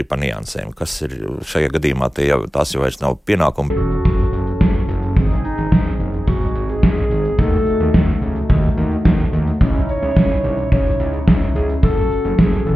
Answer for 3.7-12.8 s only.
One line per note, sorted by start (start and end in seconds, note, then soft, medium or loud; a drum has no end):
3.70 5.12 C#4 medium
3.70 5.12 F#4 medium
3.70 5.12 A4 medium
3.77 3.97 E1 medium
3.77 4.88 F#4 medium
3.77 closed hi-hat medium
3.91 closed hi-hat soft
4.05 4.25 F#1 loud
4.05 kick loud
4.05 closed hi-hat medium
4.19 closed hi-hat medium
4.33 4.53 F#1 medium
4.33 closed hi-hat medium
4.47 closed hi-hat soft
4.61 4.80 F#1 medium
4.61 kick loud
4.61 snare loud
4.75 closed hi-hat medium
4.89 5.18 F#1 loud
4.89 closed hi-hat medium
5.03 closed hi-hat medium
5.16 5.36 G#1 loud
5.16 7.35 C4 medium
5.16 7.35 D#4 medium
5.16 7.35 G#4 medium
5.16 kick loud
5.16 closed hi-hat medium
5.30 closed hi-hat soft
5.44 5.96 D#4 loud
5.44 closed hi-hat medium
5.58 5.68 G#1 medium
5.58 closed hi-hat medium
5.72 5.91 G#1 loud
5.72 kick loud
5.72 snare loud
5.86 closed hi-hat soft
6.00 6.19 F#1 medium
6.00 closed hi-hat medium
6.14 closed hi-hat soft
6.28 6.47 G#1 loud
6.28 6.71 F#4 medium
6.28 kick loud
6.28 closed hi-hat medium
6.41 closed hi-hat medium
6.55 6.75 G#1 medium
6.55 closed hi-hat medium
6.69 6.83 G#4 medium
6.69 closed hi-hat soft
6.83 7.03 G#1 loud
6.83 7.40 G#4 medium
6.83 kick loud
6.83 snare loud
6.97 closed hi-hat medium
7.11 7.30 G#1 medium
7.11 closed hi-hat medium
7.25 closed hi-hat medium
7.39 7.58 D#2 loud
7.39 9.57 A3 medium
7.39 9.57 D#4 medium
7.39 9.57 F#4 medium
7.39 8.22 A4 loud
7.39 kick loud
7.39 closed hi-hat medium
7.53 closed hi-hat soft
7.67 closed hi-hat medium
7.80 7.90 D#2 loud
7.80 closed hi-hat medium
7.94 8.14 D#2 loud
7.94 kick loud
7.94 snare loud
8.08 closed hi-hat soft
8.22 8.41 C#2 medium
8.22 closed hi-hat medium
8.36 closed hi-hat soft
8.50 8.69 D#2 loud
8.50 kick loud
8.50 closed hi-hat medium
8.63 closed hi-hat medium
8.78 8.97 D#2 loud
8.78 closed hi-hat medium
8.91 closed hi-hat soft
9.05 9.25 D#2 medium
9.05 kick loud
9.05 snare loud
9.19 closed hi-hat medium
9.33 9.52 D#2 loud
9.33 closed hi-hat medium
9.47 closed hi-hat medium
9.61 9.80 C#2 loud
9.61 11.79 C#4 medium
9.61 11.79 D#4 medium
9.61 11.79 E4 medium
9.61 kick loud
9.61 closed hi-hat medium
9.75 closed hi-hat soft
9.89 10.68 C#5 loud
9.89 closed hi-hat medium
10.02 10.12 C#2 loud
10.02 closed hi-hat soft
10.16 10.36 C#2 medium
10.16 kick loud
10.16 snare loud
10.30 closed hi-hat soft
10.44 10.64 C2 medium
10.44 closed hi-hat medium
10.58 closed hi-hat soft
10.72 10.91 C#2 loud
10.72 11.24 C#5 loud
10.72 kick loud
10.72 closed hi-hat medium
10.86 closed hi-hat medium
11.00 11.19 C#2 loud
11.00 closed hi-hat medium
11.14 closed hi-hat soft
11.28 11.47 C#2 loud
11.28 kick loud
11.28 snare loud
11.42 closed hi-hat medium
11.55 11.75 C#2 loud
11.55 11.68 G#4 loud
11.55 closed hi-hat medium
11.69 closed hi-hat medium
11.83 12.03 F#1 loud
11.83 12.76 C#4 medium
11.83 12.76 F#4 medium
11.83 12.40 A4 loud
11.83 12.76 A4 medium
11.83 kick loud
11.83 closed hi-hat medium
11.97 closed hi-hat soft
12.11 closed hi-hat medium
12.25 12.34 F#1 medium
12.25 closed hi-hat soft
12.39 12.58 F#1 medium
12.39 12.68 G#4 loud
12.39 kick loud
12.39 snare loud
12.53 closed hi-hat soft
12.66 12.76 E1 medium
12.66 12.76 A4 medium
12.66 closed hi-hat medium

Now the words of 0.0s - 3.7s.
pa niansēm? Kas ir šajā gadījumā? Jau, tās jau vairs nav pienākumi,